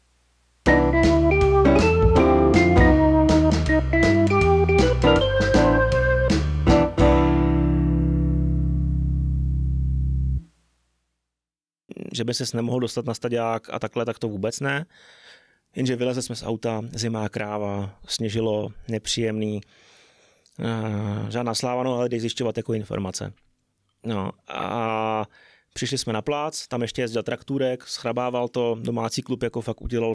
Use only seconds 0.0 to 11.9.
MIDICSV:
0, 0, Header, 1, 5, 480
1, 0, Start_track
1, 0, Key_signature, 0, "major"
1, 0, Tempo, 376884
1, 846, Time_signature, 4, 2, 24, 8
1, 15143, End_track
2, 0, Start_track
2, 0, Title_t, "Tonewheel organ"
2, 0, Program_c, 0, 16
2, 871, Note_on_c, 0, 63, 75
2, 1001, Note_off_c, 0, 63, 0
2, 1184, Note_on_c, 0, 64, 83
2, 1658, Note_off_c, 0, 64, 0
2, 1671, Note_on_c, 0, 67, 92
2, 2094, Note_off_c, 0, 67, 0
2, 2236, Note_on_c, 0, 68, 57
2, 2290, Note_off_c, 0, 68, 0
2, 2317, Note_on_c, 0, 69, 73
2, 2789, Note_off_c, 0, 69, 0
2, 2798, Note_on_c, 0, 67, 83
2, 3222, Note_off_c, 0, 67, 0
2, 3258, Note_on_c, 0, 65, 77
2, 3527, Note_off_c, 0, 65, 0
2, 3572, Note_on_c, 0, 63, 77
2, 4457, Note_off_c, 0, 63, 0
2, 4701, Note_on_c, 0, 63, 84
2, 4829, Note_off_c, 0, 63, 0
2, 5006, Note_on_c, 0, 64, 94
2, 5432, Note_off_c, 0, 64, 0
2, 5481, Note_on_c, 0, 67, 96
2, 5908, Note_off_c, 0, 67, 0
2, 5971, Note_on_c, 0, 67, 80
2, 6128, Note_off_c, 0, 67, 0
2, 6147, Note_on_c, 0, 71, 84
2, 6272, Note_off_c, 0, 71, 0
2, 6454, Note_on_c, 0, 70, 90
2, 6609, Note_off_c, 0, 70, 0
2, 6635, Note_on_c, 0, 72, 89
2, 7995, Note_off_c, 0, 72, 0
2, 15143, End_track
3, 0, Start_track
3, 0, Title_t, "Hollow-body jazz guitar"
3, 0, Program_c, 1, 26
3, 852, Note_on_c, 1, 52, 49
3, 856, Note_on_c, 1, 59, 56
3, 867, Note_on_c, 1, 62, 58
3, 1121, Note_off_c, 1, 52, 0
3, 1123, Note_off_c, 1, 59, 0
3, 1128, Note_off_c, 1, 62, 0
3, 2101, Note_on_c, 1, 55, 56
3, 2105, Note_on_c, 1, 61, 58
3, 2121, Note_on_c, 1, 64, 58
3, 2260, Note_off_c, 1, 55, 0
3, 2262, Note_off_c, 1, 61, 0
3, 2270, Note_off_c, 1, 64, 0
3, 2745, Note_on_c, 1, 50, 55
3, 2755, Note_on_c, 1, 53, 53
3, 2755, Note_on_c, 1, 60, 53
3, 2761, Note_on_c, 1, 64, 59
3, 3469, Note_off_c, 1, 50, 0
3, 3474, Note_off_c, 1, 53, 0
3, 3474, Note_off_c, 1, 60, 0
3, 3476, Note_off_c, 1, 64, 0
3, 3512, Note_on_c, 1, 53, 59
3, 3519, Note_on_c, 1, 59, 58
3, 3525, Note_on_c, 1, 63, 62
3, 3681, Note_off_c, 1, 53, 0
3, 3685, Note_off_c, 1, 59, 0
3, 3688, Note_off_c, 1, 63, 0
3, 6414, Note_on_c, 1, 52, 51
3, 6414, Note_on_c, 1, 59, 55
3, 6426, Note_on_c, 1, 62, 55
3, 6566, Note_off_c, 1, 52, 0
3, 6566, Note_off_c, 1, 59, 0
3, 6572, Note_off_c, 1, 62, 0
3, 7057, Note_on_c, 1, 52, 48
3, 7068, Note_on_c, 1, 59, 56
3, 7072, Note_on_c, 1, 62, 49
3, 7330, Note_off_c, 1, 52, 0
3, 7335, Note_off_c, 1, 59, 0
3, 7337, Note_off_c, 1, 62, 0
3, 8491, Note_on_c, 1, 52, 60
3, 8508, Note_on_c, 1, 59, 61
3, 8529, Note_on_c, 1, 62, 62
3, 8677, Note_off_c, 1, 52, 0
3, 8685, Note_off_c, 1, 59, 0
3, 8696, Note_off_c, 1, 62, 0
3, 8886, Note_on_c, 1, 52, 53
3, 8917, Note_on_c, 1, 59, 53
3, 8929, Note_on_c, 1, 62, 55
3, 13256, Note_off_c, 1, 52, 0
3, 13287, Note_off_c, 1, 59, 0
3, 13299, Note_off_c, 1, 62, 0
3, 15143, End_track
4, 0, Start_track
4, 0, Title_t, "Tonewheel organ"
4, 0, Program_c, 2, 16
4, 839, Note_on_c, 2, 36, 64
4, 1306, Note_off_c, 2, 36, 0
4, 1313, Note_on_c, 2, 38, 75
4, 1782, Note_off_c, 2, 38, 0
4, 1793, Note_on_c, 2, 37, 74
4, 2260, Note_off_c, 2, 37, 0
4, 2269, Note_on_c, 2, 40, 77
4, 2737, Note_off_c, 2, 40, 0
4, 2742, Note_on_c, 2, 38, 68
4, 3211, Note_off_c, 2, 38, 0
4, 3223, Note_on_c, 2, 41, 74
4, 3691, Note_off_c, 2, 41, 0
4, 3693, Note_on_c, 2, 37, 74
4, 4164, Note_off_c, 2, 37, 0
4, 4186, Note_on_c, 2, 39, 79
4, 4650, Note_off_c, 2, 39, 0
4, 4662, Note_on_c, 2, 36, 67
4, 5127, Note_off_c, 2, 36, 0
4, 5135, Note_on_c, 2, 43, 82
4, 5602, Note_off_c, 2, 43, 0
4, 5614, Note_on_c, 2, 40, 75
4, 6081, Note_off_c, 2, 40, 0
4, 6091, Note_on_c, 2, 35, 87
4, 6559, Note_off_c, 2, 35, 0
4, 6569, Note_on_c, 2, 31, 72
4, 7038, Note_off_c, 2, 31, 0
4, 7055, Note_on_c, 2, 33, 73
4, 7522, Note_off_c, 2, 33, 0
4, 7537, Note_on_c, 2, 35, 72
4, 8003, Note_off_c, 2, 35, 0
4, 8017, Note_on_c, 2, 38, 80
4, 8484, Note_off_c, 2, 38, 0
4, 8501, Note_on_c, 2, 36, 72
4, 8669, Note_off_c, 2, 36, 0
4, 8890, Note_on_c, 2, 36, 79
4, 13209, Note_off_c, 2, 36, 0
4, 15143, End_track
5, 0, Start_track
5, 0, Title_t, "Drums"
5, 838, Note_on_c, 9, 51, 51
5, 842, Note_on_c, 9, 36, 16
5, 965, Note_off_c, 9, 51, 0
5, 969, Note_off_c, 9, 36, 0
5, 1312, Note_on_c, 9, 44, 50
5, 1312, Note_on_c, 9, 51, 56
5, 1317, Note_on_c, 9, 38, 54
5, 1319, Note_on_c, 9, 36, 20
5, 1440, Note_off_c, 9, 44, 0
5, 1440, Note_off_c, 9, 51, 0
5, 1445, Note_off_c, 9, 38, 0
5, 1446, Note_off_c, 9, 36, 0
5, 1795, Note_on_c, 9, 51, 55
5, 1798, Note_on_c, 9, 36, 24
5, 1922, Note_off_c, 9, 51, 0
5, 1925, Note_off_c, 9, 36, 0
5, 2272, Note_on_c, 9, 44, 54
5, 2272, Note_on_c, 9, 51, 55
5, 2275, Note_on_c, 9, 36, 19
5, 2277, Note_on_c, 9, 38, 58
5, 2399, Note_off_c, 9, 44, 0
5, 2399, Note_off_c, 9, 51, 0
5, 2403, Note_off_c, 9, 36, 0
5, 2404, Note_off_c, 9, 38, 0
5, 2577, Note_on_c, 9, 36, 52
5, 2704, Note_off_c, 9, 36, 0
5, 2749, Note_on_c, 9, 51, 48
5, 2752, Note_on_c, 9, 36, 17
5, 2876, Note_off_c, 9, 51, 0
5, 2880, Note_off_c, 9, 36, 0
5, 3229, Note_on_c, 9, 44, 43
5, 3229, Note_on_c, 9, 51, 58
5, 3232, Note_on_c, 9, 36, 19
5, 3234, Note_on_c, 9, 38, 59
5, 3356, Note_off_c, 9, 44, 0
5, 3356, Note_off_c, 9, 51, 0
5, 3359, Note_off_c, 9, 36, 0
5, 3362, Note_off_c, 9, 38, 0
5, 3534, Note_on_c, 9, 36, 78
5, 3534, Note_on_c, 9, 51, 69
5, 3661, Note_off_c, 9, 51, 0
5, 3662, Note_off_c, 9, 36, 0
5, 4186, Note_on_c, 9, 44, 52
5, 4186, Note_on_c, 9, 51, 64
5, 4187, Note_on_c, 9, 36, 19
5, 4191, Note_on_c, 9, 38, 58
5, 4314, Note_off_c, 9, 36, 0
5, 4314, Note_off_c, 9, 44, 0
5, 4314, Note_off_c, 9, 51, 0
5, 4319, Note_off_c, 9, 38, 0
5, 4475, Note_on_c, 9, 51, 42
5, 4480, Note_on_c, 9, 38, 49
5, 4602, Note_off_c, 9, 51, 0
5, 4607, Note_off_c, 9, 38, 0
5, 4661, Note_on_c, 9, 51, 52
5, 4662, Note_on_c, 9, 36, 15
5, 4788, Note_off_c, 9, 51, 0
5, 4789, Note_off_c, 9, 36, 0
5, 5128, Note_on_c, 9, 44, 47
5, 5128, Note_on_c, 9, 51, 57
5, 5133, Note_on_c, 9, 38, 60
5, 5138, Note_on_c, 9, 36, 21
5, 5255, Note_off_c, 9, 44, 0
5, 5255, Note_off_c, 9, 51, 0
5, 5260, Note_off_c, 9, 38, 0
5, 5266, Note_off_c, 9, 36, 0
5, 5436, Note_on_c, 9, 51, 41
5, 5563, Note_off_c, 9, 51, 0
5, 5617, Note_on_c, 9, 51, 53
5, 5619, Note_on_c, 9, 36, 23
5, 5745, Note_off_c, 9, 51, 0
5, 5746, Note_off_c, 9, 36, 0
5, 6092, Note_on_c, 9, 44, 57
5, 6092, Note_on_c, 9, 51, 62
5, 6097, Note_on_c, 9, 38, 62
5, 6098, Note_on_c, 9, 36, 18
5, 6220, Note_off_c, 9, 44, 0
5, 6220, Note_off_c, 9, 51, 0
5, 6225, Note_off_c, 9, 36, 0
5, 6225, Note_off_c, 9, 38, 0
5, 6391, Note_on_c, 9, 51, 42
5, 6518, Note_off_c, 9, 51, 0
5, 6568, Note_on_c, 9, 51, 52
5, 6575, Note_on_c, 9, 36, 17
5, 6695, Note_off_c, 9, 51, 0
5, 6703, Note_off_c, 9, 36, 0
5, 6877, Note_on_c, 9, 38, 42
5, 7005, Note_off_c, 9, 38, 0
5, 7053, Note_on_c, 9, 44, 54
5, 7053, Note_on_c, 9, 51, 52
5, 7059, Note_on_c, 9, 38, 56
5, 7061, Note_on_c, 9, 36, 19
5, 7181, Note_off_c, 9, 44, 0
5, 7181, Note_off_c, 9, 51, 0
5, 7186, Note_off_c, 9, 38, 0
5, 7188, Note_off_c, 9, 36, 0
5, 7534, Note_on_c, 9, 51, 52
5, 7542, Note_on_c, 9, 36, 23
5, 7662, Note_off_c, 9, 51, 0
5, 7670, Note_off_c, 9, 36, 0
5, 8016, Note_on_c, 9, 44, 57
5, 8016, Note_on_c, 9, 51, 59
5, 8021, Note_on_c, 9, 38, 60
5, 8024, Note_on_c, 9, 36, 19
5, 8144, Note_off_c, 9, 44, 0
5, 8144, Note_off_c, 9, 51, 0
5, 8149, Note_off_c, 9, 38, 0
5, 8151, Note_off_c, 9, 36, 0
5, 8506, Note_on_c, 9, 36, 51
5, 8510, Note_on_c, 9, 38, 53
5, 8633, Note_off_c, 9, 36, 0
5, 8638, Note_off_c, 9, 38, 0
5, 8899, Note_on_c, 9, 36, 46
5, 8901, Note_on_c, 9, 49, 52
5, 9026, Note_off_c, 9, 36, 0
5, 9028, Note_off_c, 9, 49, 0
5, 15143, End_track
0, 0, End_of_file